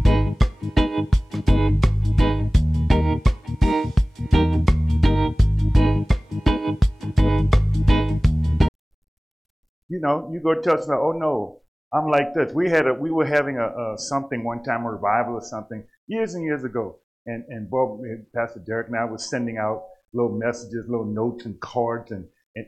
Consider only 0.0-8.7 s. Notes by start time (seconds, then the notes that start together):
0.05 G#1 G#3 B3 D#4 G#4 B4, kick, closed hi-hat
0.26 G#2 D#3
0.40 kick, cross-stick, closed hi-hat
0.62 G#2 D#3, closed hi-hat
0.77 G#3 B3 D#4 G#4 B4, kick, closed hi-hat
0.97 G#2 D#3
1.13 kick, closed hi-hat
1.31 G#2 D#3, cross-stick, closed hi-hat
1.47 G1 G#3 B3 D#4 G#4 B4, kick, closed hi-hat
1.69 G#2 D#3
1.82 G#1, kick, cross-stick, closed hi-hat
2.05 G#2 D#3, closed hi-hat
2.18 G#3 B3 D#4 G#4 B4, kick, closed hi-hat
2.40 G#2 D#3, muted clean electric guitar stroke
2.54 D#2, kick, closed hi-hat
2.74 D#2 A#2, closed hi-hat
2.90 D#2 G3 A#3 D#4 G4 A#4, kick, closed hi-hat
3.11 D#2 A#2
3.25 kick, cross-stick, closed hi-hat
3.47 D#2 A#2, closed hi-hat
3.61 G3 A#3 D#4 G4 A#4, kick, open hi-hat
3.83 D#2 A#2
3.97 kick, closed hi-hat
4.15 D#2 A#2, closed hi-hat
4.31 E2 G3 A#3 D#4 G4 A#4, kick, closed hi-hat
4.53 D#2 A#2, muted clean electric guitar stroke, closed hi-hat
4.67 D#2, kick, cross-stick, closed hi-hat
4.89 D#2 A#2, closed hi-hat
5.03 G1 G3 A#3 D#4 G4 A#4, kick, closed hi-hat
5.25 D#2 A#2
5.39 G#1, kick, closed hi-hat
5.59 G#2 D#3, closed hi-hat
5.75 G#1 G#3 B3 D#4 G#4 B4, kick, closed hi-hat
5.96 G#2 D#3
6.09 kick, cross-stick, closed hi-hat
6.31 G#2 D#3, closed hi-hat
6.46 G#3 B3 D#4 G#4 B4, kick, closed hi-hat
6.67 G#2 D#3
6.82 kick, closed hi-hat
7.01 G#2 D#3, muted clean electric guitar stroke, closed hi-hat
7.17 G1 G#3 B3 D#4 G#4 B4, kick, closed hi-hat
7.38 G#2 D#3, closed hi-hat
7.52 G#1, kick, cross-stick, closed hi-hat
7.74 G#2 D#3, closed hi-hat
7.87 G#3 B3 D#4 G#4 B4, kick, closed hi-hat
8.08 G#2 D#3, muted clean electric guitar stroke, closed hi-hat
8.24 D#2, kick, closed hi-hat
8.44 D#2 A#2, closed hi-hat
8.60 D#2 G3 A#3 D#4 G4 A#4, kick, closed hi-hat